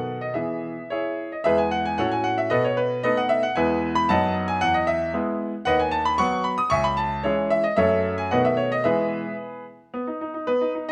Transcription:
0.00 0.34 B2 medium
0.00 0.31 D#3 soft
0.00 0.32 B3 soft
0.00 0.32 A4 soft
0.00 0.17 F#5 medium
0.21 0.35 D#5 medium
0.34 0.74 E3 soft
0.34 0.80 B3 soft
0.34 0.80 G#4 soft
0.34 1.18 E5 medium
0.90 1.30 E4 soft
0.90 1.30 G#4 soft
0.90 1.32 C#5 medium
1.32 1.46 D#5 soft
1.44 1.97 E2 medium
1.44 1.95 G#3 soft
1.44 1.95 B3 soft
1.44 1.58 G#4 medium
1.44 1.58 B4 medium
1.44 1.58 E5 medium
1.58 1.72 G#5 medium
1.71 1.85 F#5 medium
1.85 1.99 G#5 medium
1.98 2.50 A2 medium
1.98 2.47 A3 soft
1.98 2.48 C#4 soft
1.98 2.48 F#4 soft
1.98 2.11 A4 medium
1.98 2.11 C#5 medium
1.98 2.12 F#5 medium
2.12 2.25 G#5 medium
2.24 2.38 F#5 medium
2.38 2.51 E5 medium
2.50 3.02 B2 medium
2.50 2.64 A4 medium
2.50 2.64 B4 medium
2.50 2.64 D#5 medium
2.64 2.78 C#5 medium
2.77 3.01 B4 medium
3.03 3.42 A3 soft
3.03 3.43 B3 soft
3.03 3.43 D#4 medium
3.03 3.17 A4 medium
3.03 3.17 B4 medium
3.03 3.17 D#5 medium
3.17 3.31 F#5 medium
3.29 3.43 E5 medium
3.43 3.57 F#5 medium
3.56 4.08 E2 medium
3.56 4.06 G#3 soft
3.56 4.06 B3 soft
3.56 4.06 E4 soft
3.56 3.94 B4 medium
3.56 3.94 E5 medium
3.56 3.96 G#5 medium
3.95 4.09 B5 medium
4.09 4.61 F#2 medium
4.09 4.58 F#3 soft
4.09 4.58 B3 soft
4.09 4.59 D#4 soft
4.09 4.46 D#5 medium
4.09 4.46 F#5 medium
4.09 4.33 A5 medium
4.48 4.62 G#5 medium
4.61 5.12 E2 medium
4.61 4.75 F#5 loud
4.74 4.88 D#5 medium
4.87 5.13 E5 medium
5.13 5.51 G#3 medium
5.13 5.52 B3 soft
5.13 5.52 E4 medium
5.65 6.17 D#2 medium
5.65 5.79 B4 medium
5.65 5.79 D#5 medium
5.65 5.79 F#5 medium
5.80 5.93 G#5 medium
5.91 6.05 A5 medium
6.05 6.19 B5 medium
6.18 6.57 F#3 medium
6.18 6.57 B3 medium
6.18 6.43 F#5 medium
6.18 6.45 C#6 loud
6.44 6.58 B5 medium
6.58 6.71 D#6 medium
6.70 7.22 C#2 medium
6.70 6.83 E5 medium
6.70 6.83 G#5 medium
6.70 6.84 C#6 loud
6.84 6.97 B5 medium
6.97 7.21 A5 medium
7.23 7.63 E3 soft
7.23 7.63 G#3 soft
7.23 7.63 C#4 medium
7.23 7.49 E4 medium
7.23 7.49 G#4 medium
7.23 7.48 C#5 medium
7.50 7.64 E5 medium
7.64 7.77 D#5 medium
7.76 8.30 F#2 medium
7.76 8.27 F#3 soft
7.76 8.28 A3 soft
7.76 8.28 C#4 soft
7.76 8.15 A4 medium
7.76 8.15 C#5 medium
7.76 8.17 E5 medium
8.18 8.31 G#5 medium
8.31 8.84 B2 medium
8.31 8.82 D#3 soft
8.31 8.82 A3 soft
8.31 8.83 B3 soft
8.31 8.44 B4 medium
8.31 8.44 D#5 medium
8.31 8.45 F#5 medium
8.45 8.58 E5 medium
8.57 8.71 C#5 medium
8.72 8.86 D#5 medium
8.84 9.23 E3 soft
8.84 9.29 G#3 soft
8.84 9.29 B3 soft
8.84 9.63 G#4 medium
8.84 9.63 B4 medium
8.84 9.33 E5 medium
9.94 10.07 B3 medium
10.07 10.20 D#4 soft
10.21 10.33 D#4 soft
10.34 10.48 D#4 soft
10.47 10.60 B3 medium
10.47 10.71 B4 medium
10.61 10.74 D#4 soft
10.75 10.87 D#4 soft

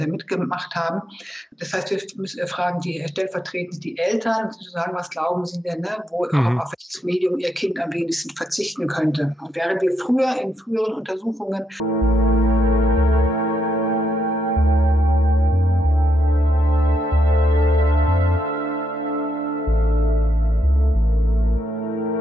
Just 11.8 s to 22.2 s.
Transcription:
11.80 14.57 A3 medium
11.80 14.57 E4 medium
11.80 14.57 A#4 medium
11.80 14.56 C#5 medium
11.80 16.63 G5 medium
12.01 12.94 A1 loud
12.97 13.25 C#2 loud
14.56 15.49 D2 loud
14.56 19.67 D4 medium
14.79 19.67 A4 medium
15.03 21.51 E5 medium
15.31 19.67 C5 medium
15.52 15.81 F2 loud
15.84 16.95 D2 medium
16.69 19.67 F5 medium
17.11 18.05 D2 loud
18.07 18.36 F2 loud
19.66 20.60 A1 loud
19.66 22.20 A3 medium
19.99 22.20 A#4 medium
20.16 22.20 E4 medium
20.45 22.20 C#5 loud
20.63 20.91 C#2 loud
20.94 21.56 A1 loud
21.13 22.20 G5 loud

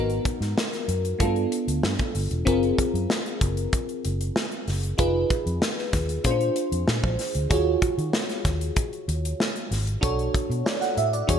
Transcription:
0.00 0.18 G#1 medium
0.00 1.20 B3 medium
0.00 1.17 D#4 medium
0.00 1.18 F#4 medium
0.00 1.18 A#4 medium
0.10 closed hi-hat soft
0.25 kick medium
0.25 closed hi-hat medium
0.41 0.53 G#2 medium
0.41 snare soft
0.41 closed hi-hat soft
0.58 snare loud
0.73 snare soft
0.73 closed hi-hat soft
0.88 1.13 F#2 medium
0.88 closed hi-hat medium
1.05 closed hi-hat soft
1.19 1.45 G2 medium
1.19 1.26 A3 medium
1.19 2.43 D4 medium
1.19 2.44 F4 medium
1.19 2.44 A4 medium
1.19 kick medium
1.19 closed hi-hat medium
1.25 2.46 B3 medium
1.36 closed hi-hat soft
1.52 closed hi-hat medium
1.68 1.80 D2 medium
1.68 closed hi-hat medium
1.83 1.96 G2 medium
1.83 snare medium
1.99 kick medium
1.99 closed hi-hat soft
2.15 2.27 G1 medium
2.15 open hi-hat medium
2.31 2.43 E1 loud
2.31 closed hi-hat medium
2.45 2.71 F#1 medium
2.45 4.94 C4 medium
2.45 4.94 F4 medium
2.45 4.95 G#4 medium
2.45 4.95 A#4 medium
2.45 kick loud
2.45 closed hi-hat medium
2.63 closed hi-hat soft
2.78 kick medium
2.78 closed hi-hat medium
2.94 3.06 F#2 medium
2.94 closed hi-hat soft
3.10 snare loud
3.26 closed hi-hat soft
3.41 3.66 F#1 medium
3.41 kick loud
3.41 closed hi-hat medium
3.57 closed hi-hat soft
3.73 kick medium
3.73 closed hi-hat medium
3.89 closed hi-hat soft
4.05 4.29 F#1 medium
4.05 closed hi-hat medium
4.21 closed hi-hat medium
4.36 snare loud
4.52 closed hi-hat soft
4.68 4.92 F#1 medium
4.68 snare soft
4.68 open hi-hat medium
4.83 closed hi-hat soft
4.98 5.23 F1 medium
4.98 6.22 D#4 medium
4.98 6.22 F4 medium
4.98 6.22 G#4 medium
4.98 6.23 B4 medium
4.98 kick loud
4.98 closed hi-hat medium
5.30 kick medium
5.30 closed hi-hat medium
5.46 5.58 F2 medium
5.46 closed hi-hat soft
5.62 snare loud
5.78 snare soft
5.93 6.17 D#2 medium
5.93 kick medium
5.93 snare soft
5.93 closed hi-hat medium
6.09 closed hi-hat soft
6.24 6.49 A#2 medium
6.24 6.31 C#4 medium
6.24 7.48 F4 medium
6.24 7.49 G#4 medium
6.24 7.49 C5 medium
6.24 kick medium
6.24 closed hi-hat medium
6.30 7.51 D4 medium
6.41 closed hi-hat soft
6.56 closed hi-hat medium
6.72 6.84 F2 medium
6.72 closed hi-hat medium
6.88 7.00 A#2 medium
6.88 snare medium
7.04 7.16 A#1 medium
7.04 kick medium
7.19 snare soft
7.19 open hi-hat medium
7.35 7.47 D2 medium
7.35 closed hi-hat soft
7.50 7.75 D#2 loud
7.50 9.98 F4 medium
7.50 9.99 F#4 medium
7.50 9.99 G#4 medium
7.50 10.00 C#5 medium
7.50 kick loud
7.50 closed hi-hat medium
7.82 kick loud
7.82 closed hi-hat medium
7.98 8.10 D#3 medium
7.98 closed hi-hat soft
8.13 snare loud
8.29 snare soft
8.29 closed hi-hat soft
8.45 8.69 D#2 medium
8.45 kick medium
8.45 snare soft
8.45 closed hi-hat medium
8.61 closed hi-hat soft
8.76 kick loud
8.76 closed hi-hat medium
8.93 closed hi-hat soft
9.08 9.32 D#2 medium
9.08 closed hi-hat medium
9.25 closed hi-hat medium
9.40 snare medium
9.56 closed hi-hat soft
9.71 9.95 G#1 medium
9.71 snare soft
9.71 open hi-hat medium
9.87 closed hi-hat soft
10.01 10.27 B1 medium
10.01 11.25 D4 medium
10.01 11.26 F#4 medium
10.01 11.26 A4 medium
10.01 10.65 C#5 medium
10.01 kick loud
10.01 closed hi-hat medium
10.19 closed hi-hat soft
10.34 kick loud
10.34 closed hi-hat medium
10.50 10.62 B2 loud
10.50 closed hi-hat soft
10.66 10.81 D5 medium
10.66 snare loud
10.81 10.96 F#5 medium
10.81 snare soft
10.81 closed hi-hat soft
10.97 11.22 A2 medium
10.97 11.12 E5 medium
10.97 closed hi-hat medium
11.13 11.38 D5 medium
11.13 closed hi-hat soft
11.27 11.38 E2 medium
11.27 11.38 D4 medium
11.27 11.38 F#4 medium
11.27 11.38 G#4 medium
11.27 11.38 C#5 medium
11.27 kick medium
11.27 closed hi-hat loud

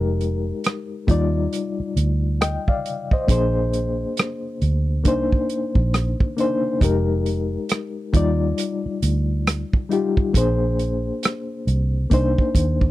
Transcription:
0.00 0.51 F1 medium
0.00 1.07 G#3 medium
0.00 1.07 D#4 medium
0.00 1.09 G4 medium
0.00 1.09 A#4 medium
0.21 closed hi-hat medium
0.64 cross-stick loud
0.64 closed hi-hat medium
1.07 1.46 D#2 medium
1.07 2.64 G3 medium
1.07 2.64 D#4 medium
1.07 2.65 F4 medium
1.07 2.42 D5 medium
1.07 kick medium
1.07 closed hi-hat medium
1.53 closed hi-hat medium
1.80 muted fingered electric bass stroke soft
1.96 2.57 D2 medium
1.96 closed hi-hat medium
2.41 2.67 D#5 soft
2.41 2.66 G5 medium
2.41 cross-stick loud
2.41 closed hi-hat medium
2.68 3.10 D5 soft
2.68 3.10 F5 medium
2.68 kick medium
2.86 closed hi-hat medium
3.11 3.30 C5 soft
3.11 3.54 D#5 medium
3.11 kick medium
3.27 4.04 A#1 medium
3.27 4.84 A#3 medium
3.27 4.85 D4 medium
3.27 4.85 G#4 medium
3.27 kick medium
3.27 closed hi-hat medium
3.32 4.86 C5 medium
3.73 closed hi-hat medium
4.17 cross-stick loud
4.17 closed hi-hat medium
4.62 5.06 D2 medium
4.62 closed hi-hat medium
5.04 5.43 C2 medium
5.04 6.22 A#3 medium
5.04 6.23 D4 medium
5.04 6.24 D#4 medium
5.04 6.24 C5 medium
5.04 kick medium
5.04 closed hi-hat medium
5.32 kick medium
5.50 closed hi-hat medium
5.75 6.13 A#1 medium
5.75 kick medium
5.94 cross-stick loud
5.94 closed hi-hat medium
6.20 kick medium
6.37 6.76 A#3 medium
6.37 6.77 D4 medium
6.37 6.78 D#4 medium
6.37 6.78 C5 medium
6.37 closed hi-hat medium
6.80 7.57 F1 medium
6.80 8.13 G#3 medium
6.80 8.13 D#4 medium
6.80 8.15 G4 medium
6.80 kick medium
6.80 closed hi-hat medium
6.84 8.15 A#4 medium
7.26 closed hi-hat medium
7.69 cross-stick loud
7.69 closed hi-hat medium
8.13 8.52 D#2 medium
8.13 9.69 G3 medium
8.13 9.70 D#4 medium
8.13 9.71 F4 medium
8.13 9.71 D5 medium
8.13 kick medium
8.13 closed hi-hat medium
8.58 closed hi-hat medium
8.86 muted fingered electric bass stroke soft
9.02 9.63 D2 medium
9.02 closed hi-hat medium
9.47 cross-stick loud
9.47 closed hi-hat medium
9.73 kick medium
9.89 10.29 G3 medium
9.89 10.30 D#4 medium
9.89 10.30 F4 medium
9.89 10.31 G4 medium
9.89 closed hi-hat medium
10.17 kick medium
10.33 11.10 A#1 medium
10.33 11.90 A#3 medium
10.33 11.91 D4 medium
10.33 11.91 G#4 medium
10.33 kick medium
10.33 closed hi-hat medium
10.37 11.92 C5 medium
10.79 closed hi-hat medium
11.23 cross-stick loud
11.23 closed hi-hat medium
11.67 12.05 C2 medium
11.67 closed hi-hat soft
12.10 12.34 C2 medium
12.10 12.91 A#3 medium
12.10 12.91 D4 medium
12.10 12.91 D#4 medium
12.10 12.91 C5 medium
12.10 kick medium
12.10 closed hi-hat medium
12.38 kick medium
12.55 12.91 D#2 medium
12.55 kick medium
12.55 closed hi-hat medium
12.81 kick medium

